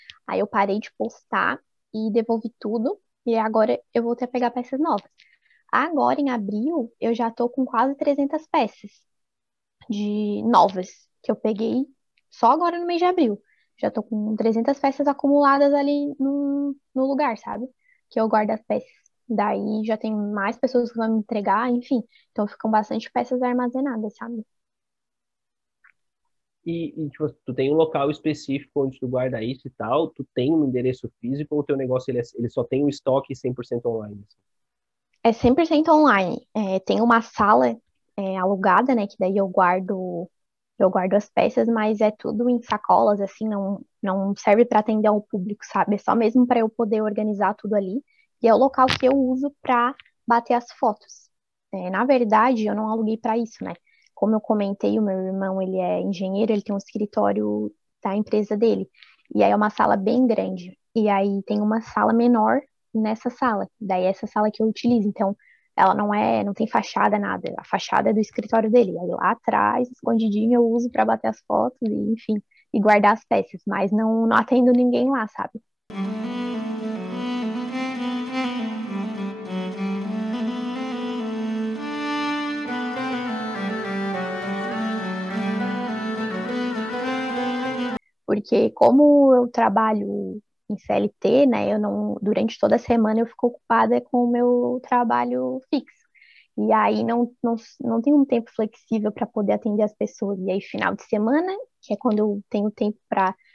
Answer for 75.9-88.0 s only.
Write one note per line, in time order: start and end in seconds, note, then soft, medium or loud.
75.90 78.28 D3 medium
75.90 76.06 G3 medium
75.90 78.28 A3 medium
76.08 76.25 A3 medium
76.24 76.56 B3 medium
76.54 76.81 A3 medium
76.82 76.97 A3 medium
76.95 77.13 F#3 medium
77.12 77.44 B3 medium
77.42 77.57 A3 medium
77.55 77.69 B3 medium
77.72 77.97 C4 medium
77.99 78.26 B3 medium
78.28 82.97 D3 medium
78.28 82.97 A3 medium
78.28 78.46 C4 medium
78.44 78.60 B3 medium
78.59 78.87 A3 medium
78.87 79.04 G3 medium
79.03 79.16 A3 medium
79.17 79.30 G3 medium
79.47 79.73 F#3 medium
79.77 80.03 G3 medium
80.06 80.34 A3 medium
80.33 80.41 B3 medium
80.40 80.48 A3 medium
80.47 80.77 B3 medium
80.76 80.93 C4 medium
80.92 81.21 B3 medium
81.20 81.78 A3 medium
81.79 82.63 D4 loud
82.66 82.96 B3 medium
82.66 82.95 B3 medium
82.66 82.94 B4 medium
82.96 87.67 D3 medium
82.96 87.67 A3 medium
82.96 83.11 C4 medium
82.96 83.15 C4 medium
82.96 83.10 C5 medium
83.11 83.57 B3 medium
83.11 83.31 B3 medium
83.11 83.29 B4 medium
83.27 83.54 A3 medium
83.27 83.57 A4 medium
83.55 83.69 G3 medium
83.55 83.70 G3 medium
83.55 83.69 G4 medium
83.68 83.83 A3 medium
83.68 83.85 A3 medium
83.68 83.86 A4 medium
83.83 84.11 G3 medium
83.83 84.12 G3 medium
83.83 84.13 G4 medium
84.13 84.26 F#3 medium
84.13 84.42 F#3 medium
84.13 84.74 F#4 medium
84.42 84.73 G3 medium
84.42 84.63 G3 medium
84.66 84.74 B3 medium
84.71 85.32 A3 medium
84.71 85.01 A3 medium
84.71 85.32 A4 medium
85.02 85.33 F#3 medium
85.30 85.46 G3 medium
85.30 85.35 G3 medium
85.30 85.41 A3 medium
85.30 85.37 G4 medium
85.38 85.47 G3 medium
85.38 85.58 G4 medium
85.46 85.63 A3 medium
85.46 85.59 A3 medium
85.58 85.90 B3 medium
85.58 85.91 B3 medium
85.58 85.80 B4 medium
85.83 85.89 B4 medium
85.87 86.16 A3 medium
85.87 86.19 A3 medium
85.87 86.16 A4 medium
86.17 86.24 A3 medium
86.17 86.35 A3 medium
86.17 86.33 A4 medium
86.30 86.45 F#3 medium
86.30 86.47 F#4 medium
86.34 86.49 F#3 medium
86.46 86.74 B3 medium
86.46 86.77 B3 medium
86.46 86.76 B4 medium
86.75 86.83 A3 medium
86.75 86.91 A3 medium
86.75 86.91 A4 medium
86.90 87.02 B3 medium
86.90 87.06 B3 medium
86.90 87.06 B4 medium
87.03 87.32 C4 medium
87.03 87.62 C5 medium
87.07 87.34 C4 medium
87.33 87.64 B3 medium
87.33 87.65 B3 medium
87.62 87.77 C4 medium
87.62 87.95 C4 medium
87.62 87.76 C5 medium
87.67 87.97 D3 medium
87.67 87.97 A3 medium
87.77 87.92 B3 medium
87.77 87.92 B4 medium
87.91 87.97 A3 medium
87.91 87.97 A4 medium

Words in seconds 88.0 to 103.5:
Porque como eu trabalho em CLT, né, eu não, durante toda a semana eu fico ocupada com o meu trabalho fixo. E aí não, não, não tenho um tempo flexível para poder atender as pessoas. E aí, final de semana, que é quando eu tenho tempo para